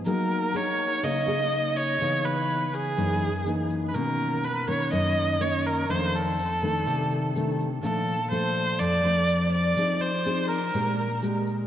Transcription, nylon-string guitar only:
0.06 F#3 A#3 D#4 G#4
0.53 A#3 D#4 G#4
1.03 C#3 A#3 D#4 G#4
1.27 A#3 D#4 G#4
2.00 C#3 E3 B3 D#4
2.97 F#2 E3 A#3 D#4
3.46 E3 A#3 D#4
3.94 B2 D#3 A#3 C#4
4.67 D#3 A#3 C#4
4.92 F#2
5.40 D#3 A#3 C#4
5.89 F2 D#3 A3 D4
6.62 D#3 A3 D4
6.87 C3
7.35 D#3 A3 D4
7.83 A#2 F3 A3 D4
8.31 F3 A3 D4
8.80 F2
9.04 F3 A3 D4
9.77 F3 C4 D#4 G#4
10.25 C4 D#4 G#4
10.74 A#2 G#3 D4 G4
11.22 G#3 D4 G4

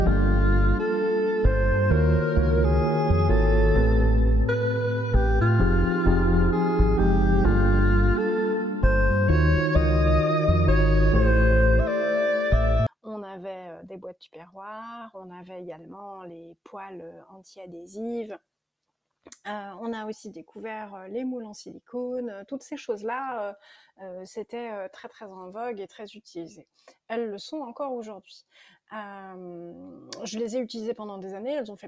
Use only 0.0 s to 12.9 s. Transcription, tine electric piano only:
0.05 G3 A#3 D4 F4 A4
1.89 D#3 A#3 F4 F#4 C#5
2.36 D#3 A#3 F4 F#4 C#5
3.28 D#3 A#3 F4 F#4 C#5
3.74 A2 A3 C4 G4 B4
5.58 F3 C4 D#4 G4 G#4
6.05 F3 C4 D#4 G4 G#4
6.97 F3 G#3 C4 D#4 G4
7.43 G3 A#3 D4 F4 A4
9.28 D#3 D#4 F4 F#4 C#5
9.74 D#3 D#4 F4 F#4 A#4
10.66 D#3 D#4 F4 F#4 C#5
11.13 A3 E4 G4 A4 C5

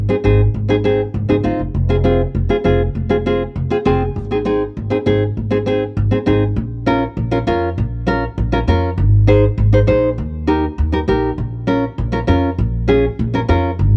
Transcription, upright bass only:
0.24 G#1
0.54 G#1
1.14 G#1
1.29 G#1
1.44 G1
1.59 F1
1.75 F1
2.35 F1
2.65 F1
2.95 F1
3.56 F1
3.86 F1
4.16 G#1
4.77 G#1
5.06 G#1
5.37 G#1
5.97 G#1
6.27 G#1
6.56 A#1
7.17 A#1
7.47 F2
7.78 A#1
8.38 A#1
8.67 F2
8.98 G#1
9.58 G#1
9.88 A#1
10.18 D#2
10.78 D#2
11.08 A#1
11.38 A#1
11.98 A#1
12.28 F2
12.58 A#1
13.19 A#1
13.49 F2
13.79 G#1

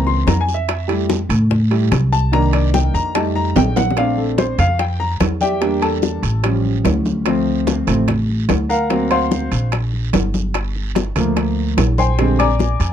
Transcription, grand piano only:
Already playing: E3 A#3 C4
0.07 C6
0.27 A#5
0.41 G#5
0.54 E5
0.88 G3 A3 E4
1.71 G3 A3 E4
2.13 A5
2.32 D#3 A#3 D4 A#5
2.54 D5
2.74 G5
2.94 A#5
3.15 G3 A3 D#4 A5
3.36 A#5
3.57 G5
3.77 F#5
3.96 A3 C4 D4 F5
4.18 A4
4.39 C5
4.59 F5
4.79 G5
5.00 A#5
5.41 G4 D5 E5 G5
5.61 G3 A#3 D4
5.82 A4 A5
6.43 F3 G3 C#4
7.25 F3 A3 C4
7.87 F3 A3 C4
8.69 A#4 F5 F#5 A#5
8.90 F#3 A#3 C4
9.11 C5 F5 F#5 C6
11.16 F3 A3 A#3
11.98 C5 G5 G#5 C6
12.18 D3 G3 G#3 C4
12.39 D5 G#5 A#5 D6

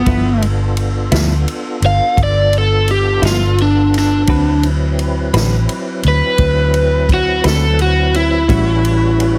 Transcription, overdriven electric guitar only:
Already playing: B3
1.86 F5
2.23 D5
2.58 A4
2.91 G4
3.26 F4
3.62 D4
3.98 D4
6.08 B4
7.13 F#4
7.46 A4
7.82 F#4
8.16 E4

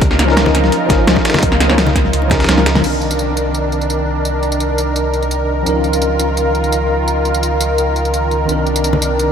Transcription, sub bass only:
0.02 C#2
0.90 G#1
0.99 G#1
1.07 C#2
1.43 C#2
2.13 C#2
2.48 C#2
2.84 C2
5.66 C#2
8.49 C2

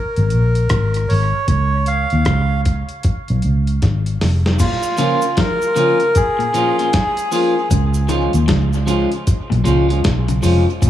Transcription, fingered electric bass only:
0.18 G#1
0.33 A#1
0.71 G#1
1.11 G#1
1.49 C#2
2.13 D#2
2.27 C#2
3.30 B1
3.45 C#2
3.83 G#1
4.23 F1
7.71 C#2
8.34 D#2
8.49 C#2
9.52 B1
9.66 C#2
10.06 B1
10.44 F1
10.83 A#1

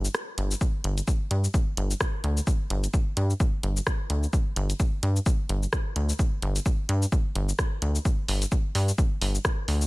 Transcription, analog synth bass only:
0.38 G1
0.84 G1
1.31 G2
1.77 G1
2.24 D2
2.70 G1
3.17 G2
3.63 G1
4.10 D2
4.56 G1
5.03 G2
5.49 G1
5.96 D2
6.42 G1
6.89 G2
7.35 G1
7.82 D2
8.28 G1
8.75 G2
9.21 G1
9.68 D2

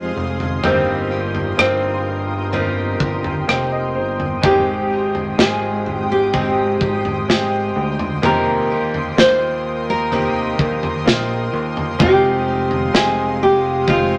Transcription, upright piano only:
Already playing: G#3 C4 D#4 F4 G#4
0.63 G2 G3 A#3 C4 D#4 G4
1.57 A#3 C4 D#4 F4
2.52 A#3 C4 D#4 F4
3.47 A#3 C4 D#4 G4 G5
3.72 D#5
3.95 C5
4.42 G#2 D#3 G#3 C4 D#4 G4
5.37 G#3 C4 D#4 F4
6.33 G#3 C4 D#4 G4
7.28 G#3 C4 D#4 G4
8.22 A#2 A#3 C4 D#4 G4
9.17 A#3 C4 D#4 F4
10.11 A#3 C4 D#4 G4
11.05 A#3 C4 D#4 F4
11.99 C3 G#3 C4 D#4 F4
12.93 G#3 C4 D#4 G5
13.87 G#3 C4 D#4 G4

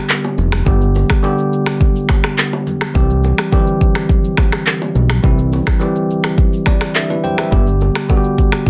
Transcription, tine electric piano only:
Already playing: D3 G3 B3 G4
0.65 D3 G3 B3 G4
1.22 D3 G3 B3 G4
2.94 E3 G3 C4 G4
3.51 D3 G3 C4 G4
3.58 E3
5.22 E3 G3 C4 E4
5.80 E3 G3 C4 G4
6.66 D5
6.95 D4 G4 E5
7.10 E4 B4
7.24 G4 C5 G5
7.39 B4 E5
7.51 D3 G3 B3 G4
8.08 D3 G3 B3 F#4
8.17 G4

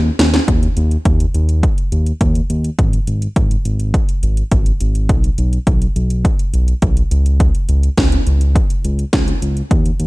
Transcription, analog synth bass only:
Already playing: D#2
0.19 D#2
0.48 D#2
0.77 D#2
1.05 D#2
1.34 D#2
1.92 D#2
2.21 D#2
2.50 D#2
2.79 G#1
3.07 G#1
3.36 G#1
3.65 G#1
4.23 G#1
4.52 G#1
4.81 G#1
5.09 B1
5.38 B1
5.67 B1
5.96 B1
6.54 B1
6.82 B1
7.11 C#2
7.69 C#2
7.98 C#2
8.27 C#2
8.84 C#2
9.13 C#2
9.42 C#2
9.71 D#2
10.00 D#2

